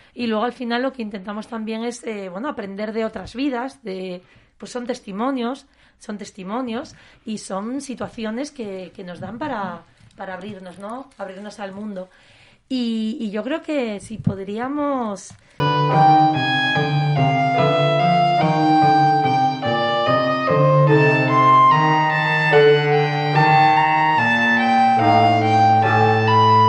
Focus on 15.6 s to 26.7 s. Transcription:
15.60 15.89 D3 soft
15.60 15.90 D3 soft
15.60 15.87 B3 soft
15.60 15.87 F4 soft
15.60 15.88 G4 soft
15.60 15.92 B4 medium
15.89 17.53 C4 soft
15.89 17.53 D#4 soft
15.89 17.54 G4 soft
15.93 16.31 D#3 medium
15.93 16.30 D#3 soft
15.93 16.33 G5 medium
16.34 16.71 C3 soft
16.34 16.73 C3 medium
16.34 16.77 G#5 medium
16.75 17.14 D3 medium
16.75 17.13 D3 soft
16.75 17.17 G5 medium
17.17 17.55 C3 medium
17.17 17.54 C3 soft
17.17 17.59 F5 medium
17.54 18.36 B3 soft
17.54 18.37 F4 soft
17.54 18.38 B4 soft
17.54 18.01 E5 medium
17.59 17.97 D3 medium
17.59 17.96 D3 soft
17.99 18.37 F3 soft
17.99 18.39 F3 medium
17.99 18.42 F5 medium
18.38 18.78 D#3 soft
18.38 18.80 D#3 medium
18.38 20.84 D#4 soft
18.38 20.85 C5 soft
18.38 19.23 G5 medium
18.82 19.21 D3 medium
18.82 19.20 D3 soft
19.24 19.62 C3 medium
19.24 19.61 C3 soft
19.24 19.64 G5 medium
19.64 20.03 A#2 medium
19.64 20.03 A#2 soft
19.64 20.07 D5 medium
20.06 20.44 C3 soft
20.06 20.45 C3 medium
20.06 20.48 D#5 medium
20.47 20.86 D3 soft
20.47 20.87 D3 medium
20.47 20.88 C5 medium
20.87 21.69 C3 soft
20.87 21.69 C3 medium
20.87 22.49 D#4 soft
20.87 22.50 A4 soft
20.87 21.29 A5 medium
21.30 21.73 C6 medium
21.71 22.50 D#3 soft
21.71 22.56 D#3 medium
21.71 22.11 A#5 medium
22.12 22.54 A5 medium
22.51 23.32 D3 soft
22.51 23.36 D3 medium
22.51 23.33 D4 soft
22.51 23.33 A4 soft
22.51 22.93 F#5 medium
22.93 23.37 G5 medium
23.33 24.15 D#3 soft
23.33 24.17 D#3 medium
23.33 24.96 A#3 soft
23.33 24.97 G4 soft
23.33 23.78 A5 medium
23.77 24.19 A#5 medium
24.18 24.98 A#2 medium
24.18 25.00 A#2 medium
24.18 24.58 A5 medium
24.59 25.00 G5 medium
24.97 25.80 A3 soft
24.97 25.81 C4 soft
24.97 25.82 D#4 soft
25.01 25.82 A2 medium
25.01 25.84 A2 medium
25.01 25.43 F5 medium
25.43 25.84 G5 medium
25.81 26.66 A3 soft
25.81 26.67 C#4 soft
25.81 26.68 G4 soft
25.81 26.29 A5 medium
25.86 26.67 A2 soft
25.86 26.68 A2 medium
26.27 26.68 B5 medium

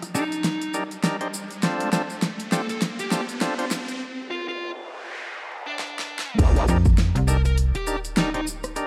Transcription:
0.00 cross-stick soft
0.00 closed hi-hat medium
0.00 riser medium
0.00 cabasa soft
0.15 0.24 D4 medium
0.15 0.24 D#4 medium
0.15 0.74 D#4 medium
0.15 0.24 G4 medium
0.15 0.24 A4 medium
0.15 cabasa loud
0.32 closed hi-hat soft
0.32 cabasa soft
0.44 snare medium
0.44 closed hi-hat medium
0.44 cabasa soft
0.62 closed hi-hat medium
0.62 cabasa soft
0.74 0.84 D4 medium
0.74 0.84 D#4 medium
0.74 0.84 G4 medium
0.74 0.84 A#4 medium
0.74 cabasa medium
0.91 closed hi-hat soft
0.91 cabasa soft
1.03 1.17 D4 medium
1.03 1.17 D#4 medium
1.03 1.17 G4 medium
1.03 1.17 A#4 medium
1.03 snare medium
1.03 closed hi-hat medium
1.03 cabasa medium
1.21 1.28 D4 medium
1.21 1.28 D#4 medium
1.21 1.28 G4 medium
1.21 1.28 C5 medium
1.21 closed hi-hat medium
1.34 cabasa loud
1.50 closed hi-hat soft
1.50 cabasa soft
1.62 1.90 C4 medium
1.62 1.90 D4 medium
1.62 1.90 F4 medium
1.62 1.90 A4 medium
1.62 snare medium
1.62 closed hi-hat medium
1.62 cabasa medium
1.80 closed hi-hat medium
1.92 2.02 C4 loud
1.92 2.02 D4 medium
1.92 2.02 F4 medium
1.92 2.02 A4 loud
1.92 snare medium
1.92 cabasa medium
2.10 cabasa soft
2.22 snare medium
2.22 closed hi-hat medium
2.22 cabasa medium
2.40 closed hi-hat medium
2.40 cabasa soft
2.52 2.62 C4 medium
2.52 2.62 D4 medium
2.52 2.62 F4 medium
2.52 2.62 G4 medium
2.52 2.64 A4 medium
2.52 snare medium
2.52 cabasa medium
2.69 2.78 A4 medium
2.69 closed hi-hat soft
2.69 cabasa soft
2.81 snare medium
2.81 closed hi-hat medium
2.81 cabasa medium
2.99 3.20 G4 medium
2.99 closed hi-hat medium
2.99 cabasa soft
3.11 3.21 C4 medium
3.11 3.21 D4 medium
3.11 3.21 F4 medium
3.11 3.21 A4 medium
3.11 snare medium
3.11 cabasa loud
3.29 closed hi-hat soft
3.29 cabasa soft
3.41 3.54 C4 medium
3.41 3.55 D4 medium
3.41 3.54 F4 medium
3.41 3.54 A4 loud
3.41 snare medium
3.41 closed hi-hat medium
3.41 cabasa medium
3.58 3.66 C4 medium
3.58 3.66 D4 medium
3.58 3.66 F4 medium
3.58 3.65 C5 medium
3.58 closed hi-hat medium
3.71 snare medium
3.71 cabasa loud
3.88 closed hi-hat soft
3.88 cabasa soft
4.01 noise sweep medium
4.31 4.44 F4 medium
4.48 4.68 F4 medium
5.67 6.39 D4 medium
5.79 snare medium
5.99 snare medium
6.19 snare loud
6.38 6.66 C2 loud
6.38 6.65 D4 medium
6.38 6.65 D#4 medium
6.38 6.65 G4 medium
6.38 6.65 A#4 medium
6.38 kick loud
6.38 closed hi-hat medium
6.38 crash loud
6.38 sub drop medium
6.38 cabasa soft
6.45 closed hi-hat soft
6.49 closed hi-hat soft
6.56 closed hi-hat medium
6.68 7.13 F2 loud
6.68 6.78 D4 loud
6.68 6.78 D#4 medium
6.68 6.78 G4 medium
6.68 6.78 A#4 loud
6.68 cabasa medium
6.85 kick loud
6.85 cabasa soft
6.98 snare loud
6.98 closed hi-hat medium
6.98 cabasa soft
7.15 7.72 C2 loud
7.15 closed hi-hat medium
7.28 7.37 D4 medium
7.28 7.37 D#4 medium
7.28 7.37 G4 medium
7.28 7.37 A4 medium
7.28 7.39 A#4 medium
7.28 cabasa loud
7.45 7.53 A#4 medium
7.45 closed hi-hat soft
7.45 cabasa soft
7.58 closed hi-hat medium
7.58 cabasa soft
7.75 7.95 G4 medium
7.75 closed hi-hat medium
7.87 7.97 D4 medium
7.87 7.97 D#4 medium
7.87 7.97 G4 medium
7.87 7.97 A#4 medium
7.87 cabasa medium
8.05 closed hi-hat soft
8.05 cabasa medium
8.17 8.30 D4 medium
8.17 8.30 D#4 medium
8.17 8.28 D#4 medium
8.17 8.30 G4 medium
8.17 8.30 A#4 loud
8.17 snare loud
8.17 closed hi-hat medium
8.17 cabasa soft
8.34 8.41 D4 medium
8.34 8.41 D#4 medium
8.34 8.42 D#4 medium
8.34 8.41 G4 medium
8.34 8.41 C5 medium
8.34 closed hi-hat medium
8.47 cabasa loud
8.64 cross-stick medium
8.64 closed hi-hat soft
8.64 cabasa medium
8.76 8.86 D4 medium
8.76 8.86 D#4 medium
8.76 8.86 G4 medium
8.76 8.86 A#4 medium
8.76 closed hi-hat medium
8.76 cabasa soft

